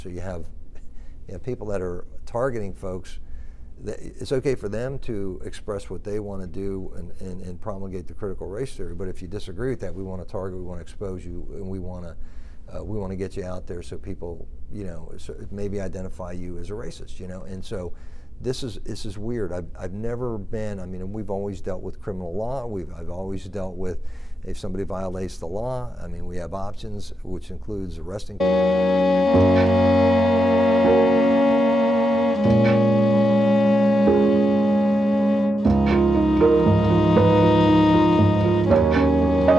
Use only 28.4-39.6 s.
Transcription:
Already playing: D#2 F#3 C#4 F#4 A#4
29.34 F#2 A#3
30.84 C#4 F#4 A#4
32.44 A#2 G#3 C#4
34.07 C#4 F4 G#4
35.64 C#2 F3 D#4
35.90 F4
36.15 D#4
36.40 F4 A#4
36.66 G#2
36.90 F4
37.16 G#2 B4
37.42 F4
37.67 D#4
37.93 F4
38.18 G#2
38.44 F4
38.70 D#2 F#3 C#4 C#5
38.96 C#4
39.21 A#3
39.47 C#4 D#5

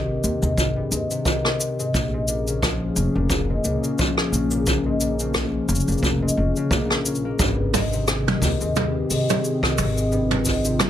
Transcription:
Already playing: G#1 D#3 C4 G4
0.24 D#2 C3, cabasa
0.42 D#2 G#2, cabasa
0.58 G#1, kick, cabasa
0.76 G2
0.91 D#2 G#2, cabasa
1.10 C3, cabasa
1.25 D#3, kick, cabasa
1.45 cross-stick
1.59 C3, cabasa
1.79 G#2, cabasa
1.93 A#1 F3 A#3 C#4 G#4, kick, cabasa
2.14 G#2
2.28 A#2, cabasa
2.47 C#3, cabasa
2.62 F3, kick, cross-stick, cabasa
2.96 F1 C#3, cabasa
3.15 F1 A#2
3.29 kick, cabasa
3.50 G#2
3.64 C#2 A#2, cabasa
3.83 C#3, cabasa
3.98 F3, kick, cabasa
4.18 cross-stick
4.32 A#1 C#3, cabasa
4.51 A#2, cabasa
4.66 kick, cabasa
4.86 G#2
5.01 A#2, cabasa
5.19 C#3, cabasa
5.34 F3, kick, cross-stick, cabasa
5.69 F1 C#3, cabasa
5.75 cabasa
5.80 cabasa
5.88 F1 A#2, cabasa
5.92 cabasa
5.98 cabasa
6.03 F1, kick, cabasa
6.22 G#2
6.28 cabasa
6.37 F1 C#3
6.56 C#3, cabasa
6.71 A#1 A#2, kick, cabasa
6.90 cross-stick
7.05 C#3, cabasa
7.15 cabasa
7.25 A#3
7.39 G#1 G2 D#3 C4 G4 G#4, kick, cabasa
7.74 G#2, kick, mid tom, open hi-hat, cabasa
7.93 C3, cabasa
8.08 cross-stick, cabasa
8.27 D#3, mid tom
8.42 D#2 C3, kick, open hi-hat, cabasa
8.61 D#2 G#2, cabasa
8.76 G2, mid tom, cabasa
9.10 C2 G#2, open hi-hat, cabasa
9.29 C3, mid tom, cabasa
9.44 cabasa
9.63 D#3, kick, cross-stick
9.78 G#1 C3, mid tom, open hi-hat, cabasa
9.96 G#2, cabasa
10.12 G2 F4, cabasa
10.31 mid tom
10.45 G#2, kick, open hi-hat, cabasa
10.65 C3, cabasa
10.79 cross-stick, mid tom, cabasa

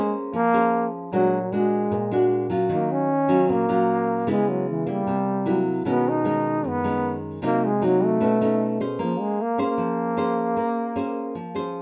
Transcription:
Already playing: G#3 A#3 C#4 G#4 C5
0.33 F3 A#3
0.54 C#4 G#4 C5
1.12 A#2 F#3 G#3 D4 F#4
1.52 G#3 D4 F#4
1.92 A#2
2.12 G#3 D4 F#4
2.50 F#3 C#4 F4
2.69 D#3
2.73 A#3
2.92 C#4
3.28 F#3 C#4 F4
3.49 A#2 A#3
3.69 F#3 C#4 F4
4.27 C#3 G#3 B3 E4
4.31 G#3
4.50 F#3
4.70 E3
4.87 G3 A#3 E4
5.07 C3
5.46 F#3 A#3 E4
5.85 B2 D#3 G#3 B3 C#4
6.09 D#4
6.24 D#3 G#3 C#4
6.64 F#2 B3
6.84 D#3 G#3 C#4
7.42 C3 F#3 A#3 D#4
7.65 G#3
7.82 F#3 A#3 D#4
8.04 A3
8.20 B2 A3 C#4 D#4
8.41 A3 C#4 D#4
8.80 C#4 G#4 C5
8.99 F3 A#3
9.21 G#3
9.42 A#3
9.58 A#3 C#4 G#4 C5
9.78 F3
10.17 C#4 G#4 C5
10.57 A#3
10.96 C#4 G#4 C5
11.35 F3
11.55 C#4 G#4 C5

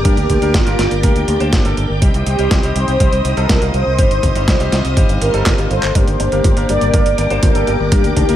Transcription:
Already playing: A#4 D5 G5 D6
0.05 G2 A#3 D4 G4 A#4, kick, closed hi-hat
0.17 D2, closed hi-hat
0.30 D2, kick, closed hi-hat
0.42 D2 A#3 D4 G4 A#4, closed hi-hat
0.54 G1 F4, kick, snare, closed hi-hat
0.66 G1 A#3 D4 G4 A#4, closed hi-hat
0.79 G1, snare, closed hi-hat
0.91 G1, closed hi-hat
1.03 D2 A#3 D4 G4 A#4, kick, closed hi-hat
1.16 D2, closed hi-hat
1.28 D2, closed hi-hat
1.40 D2 A#3 D4 G4 C5, closed hi-hat
1.53 G1, kick, snare, closed hi-hat
1.65 G1 A#3 D4 G4 A4, closed hi-hat
1.77 G1, closed hi-hat
1.90 G1
2.02 C2 G3 C4 D#4 G4 C5 D#5 D#6, kick, closed hi-hat
2.14 C2, closed hi-hat
2.26 C2 G4, closed hi-hat
2.39 C2 G3 C4 D#4 G4, closed hi-hat
2.51 C2, kick, snare, closed hi-hat
2.63 C2 G3 C4 D#4 G4, closed hi-hat
2.76 C2 C5, closed hi-hat
2.88 C2, closed hi-hat
3.00 C2 G3 C4 D#4 G4, kick, closed hi-hat
3.12 C2, closed hi-hat
3.25 C2, closed hi-hat
3.37 C2 G3 C4 D#4 A4 A#4, closed hi-hat
3.49 C2, kick, snare, closed hi-hat
3.62 C2 G3 C4 D#4 F4, closed hi-hat
3.74 C2 C5, closed hi-hat
3.86 C2
3.98 G1 G3 C4 D#4 G4 F5, kick, closed hi-hat
4.11 G1, closed hi-hat
4.23 G1, kick, closed hi-hat
4.35 G1 G3 C4 D#4 G4, closed hi-hat
4.48 C2, kick, snare, closed hi-hat
4.60 C2 G3 C4 D#4 G4, closed hi-hat
4.72 C2, snare, closed hi-hat
4.85 C2, closed hi-hat
4.97 G1 G3 C4 D#4 G4, kick, closed hi-hat
5.09 G1, closed hi-hat
5.21 G1 G4 A#4, closed hi-hat
5.34 G1 G3 C4 D#4 A4, closed hi-hat
5.46 G1, kick, snare, clap, closed hi-hat
5.58 G1 G3 C4 D#4 F4, closed hi-hat
5.71 G1 A4 C5, closed hi-hat
5.83 G1, clap, closed hi-hat
5.95 G1 G3 A#3 D4 G4 A#4 D5 G5 D6, kick, closed hi-hat, mid tom
6.08 G1, closed hi-hat
6.20 G1 D4, closed hi-hat
6.32 G1 A#3 D4 G4 A#4, closed hi-hat
6.44 G1 F3, kick, closed hi-hat, mid tom
6.57 G1 A#3 D4 G4 A#4, closed hi-hat
6.69 G1 G3 A#4 D5, closed hi-hat
6.81 G1 G2, closed hi-hat
6.94 G1 G3 A#3 D4 G4 A#4, kick, closed hi-hat, mid tom
7.06 G1, closed hi-hat
7.18 G1 D4, closed hi-hat
7.30 G1 A#3 D4 G4 C5, closed hi-hat
7.43 G1 F3 G4 A#4, kick, closed hi-hat, mid tom
7.55 G1 A#3 D4 G4 A4, closed hi-hat
7.67 G1 G3, closed hi-hat
7.80 G1 G2
7.92 G2 G3 A#3 D4 G4 A#4, kick, closed hi-hat, mid tom
8.04 D2, closed hi-hat
8.16 D2 D4 D#4 G4, kick, closed hi-hat
8.29 D2 A#3 D4 G4 A#4, closed hi-hat

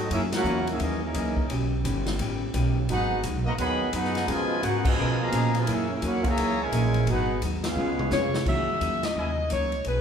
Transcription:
0.09 F#2 E3 A#3 C#4 D#4 E4 G#4 E5, ride
0.13 A#4
0.32 A#3 C#4 E4 F#4 A#4 C#5 F#5, snare, ride
0.44 E2 F#2 E3 A#3 D#4, hi-hat pedal
0.67 A#3 C#4 E4 G#4 A#4 E5, ride
0.79 D#2 F#2 E3 A#3 C#4 D#4 G#4 A#4 D#5, ride
1.03 E3 A#3 C#4 D#4 G#4 A#4 D#5
1.14 C#2 F#2 E3 A#3 D#4, hi-hat pedal, ride
1.37 kick
1.48 B1 D#3 B3 C#4 G4, ride
1.84 G1 D#3 B3 C#4 G4, hi-hat pedal, ride
2.06 snare, ride
2.18 A1 D#3 B3 C#4 G4, ride
2.54 B1 D#3 B3 C#4 G4, hi-hat pedal, ride
2.88 G#1 G#2 F#3 B3 D#4 F#4 G#4 B4 F#5, ride
3.23 C#2 G#2 F#3 B3 D#4, hi-hat pedal, ride
3.35 B1
3.45 G#1 A#3 F#4 B4 D#5 A#5
3.57 D#2 G#2 D#3 F#3 B3 D#4 G#4 D#5 F#5 B5, ride
3.93 F#2 G#2 F#3 B3 D#4 F#4 G#4 B4 F#5, hi-hat pedal, ride
4.05 snare
4.15 snare, ride
4.27 B2 C#3 F3 G#3 B3 F4 A#4 B4 D#5 G#5, ride
4.62 G#2 C#3 B3 D#4 F4 F#4 G#4 A#4 B4 F#5, hi-hat pedal, ride
4.85 B2 F3 G#3 F4 B4 D#5 G#5, kick, crash
4.97 B2 C#3 B3 F4 A#4
5.19 B2 F3 A#3 G#4 D#5 F5 A#5
5.32 A#2 C#3 B3 F4 A#4, hi-hat pedal, ride
5.55 B2 F3 G#3 F4 B4 D#5 G#5, ride
5.66 F#2 E3 A#3 C#4 E4, ride
5.70 C#4 D#4 G#4 A#4 E5
5.89 A#3 C#4 E4
5.93 C#4 G#4 A#4 E5
6.01 E2 F#2 E3 A#3 C#4 D#4 E4 F#4 A#4 C#5 F#5, hi-hat pedal, ride
6.24 C#3 E3 A#3 G#4 C#5 E5 A#5, kick, ride
6.37 C#2 F#2 E3 A#3 D#4, ride
6.59 C#3 E3 G#3 E4 A#4 C#5 G#5
6.71 A#1 F#2 E3 A#3 D#4, hi-hat pedal, ride
6.94 ride
7.06 G#1 G#2 F#3 B3 D#4 F#4 G#4 B4, ride
7.10 F#5
7.41 D#2 G#2 F#3 B3 D#4, hi-hat pedal, ride
7.64 G#3 B3 C#4 F4 G#4 F5, snare, ride
7.68 B4
7.75 C#2 C#3 G#3 B3 F4
7.99 mid tom
8.10 F2 C#3 G#3 B3 F4 C#5, snare, hi-hat pedal
8.34 snare
8.45 F#2 D#3 E3 G#3 A#3 D#4 F#4 E5, kick, crash
8.80 E2 F#2 E3 A#3 D#4, hi-hat pedal, ride
9.03 D#5, snare, ride
9.14 D#2 F#2 E3 A#3 D#4 E4 A#4 D#5 G#5
9.49 C#2 F#2 E3 A#3 D#4 C#5, hi-hat pedal, ride
9.72 ride
9.84 B1 B2 A3 D#4 G#4 B4, ride

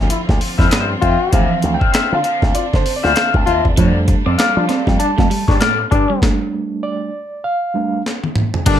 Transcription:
Already playing: D3 F3 C4 F4
0.08 E4, muted clean electric guitar stroke, closed hi-hat
0.27 D2, muted clean electric guitar stroke, kick, snare
0.41 open hi-hat
0.58 F2 E4 F4 C5 E5, kick, snare
0.70 G2 F4 C5 E5, snare, closed hi-hat
0.89 muted clean electric guitar stroke
1.01 F2 F4 C5 E5 G5, kick, closed hi-hat
1.19 muted clean electric guitar stroke
1.31 D2 E3 F3 C4 D4 F4 C5 E5 F5, kick, closed hi-hat
1.62 D2, muted clean electric guitar stroke, closed hi-hat
1.74 G5
1.80 F4 C5 E5, kick
1.92 F4 C5 E5, muted slap bass stroke, snare, closed hi-hat
2.11 D3 F4 F5, muted clean electric guitar stroke
2.23 F4 C5 F5, closed hi-hat
2.42 D2, muted clean electric guitar stroke, kick, snare
2.54 F4 D5, muted clean electric guitar stroke, closed hi-hat
2.73 D3 C5, muted clean electric guitar stroke, kick, snare
2.86 open hi-hat
2.96 D5
3.03 D2 F4 C5 E5, snare
3.15 F4 C5 E5 F5, snare, closed hi-hat
3.34 D2 A5, muted clean electric guitar stroke, kick
3.46 D#2 F4 C5 E5, closed hi-hat
3.65 E2, muted clean electric guitar stroke, kick
3.77 F2 F3 G3 A3 D4 F4 A4 D5, kick, closed hi-hat
4.08 muted clean electric guitar stroke, kick, closed hi-hat
4.26 F2 C4 F4 A4 D5
4.38 F4 A4 D5 F5, muted clean electric guitar stroke, muted slap bass stroke, snare, closed hi-hat
4.57 F3 D4, muted clean electric guitar stroke
4.69 C4 F4 A4 D5, snare, closed hi-hat
4.87 F2 G3, muted clean electric guitar stroke, kick, snare
4.99 D4 A5, muted clean electric guitar stroke, closed hi-hat
5.18 F2 A3, muted clean electric guitar stroke, kick, snare
5.30 G3, open hi-hat
5.48 G2 D4 F4 A4 D5, kick, snare
5.60 A2 A3 F4 A4 D5, snare, closed hi-hat
5.79 muted clean electric guitar stroke
5.90 G2 D4 F4 A4 D5, muted clean electric guitar stroke, kick, closed hi-hat
6.09 G3, muted clean electric guitar stroke
6.21 G3 A3 D4, kick, snare
6.83 D5
7.44 F5
7.74 G3 A3 D4
8.06 snare
8.24 high tom
8.36 mid tom
8.54 floor tom
8.66 G1 G2 D3 G3 A3 A#3 D4 F4 A4, kick, closed hi-hat, crash

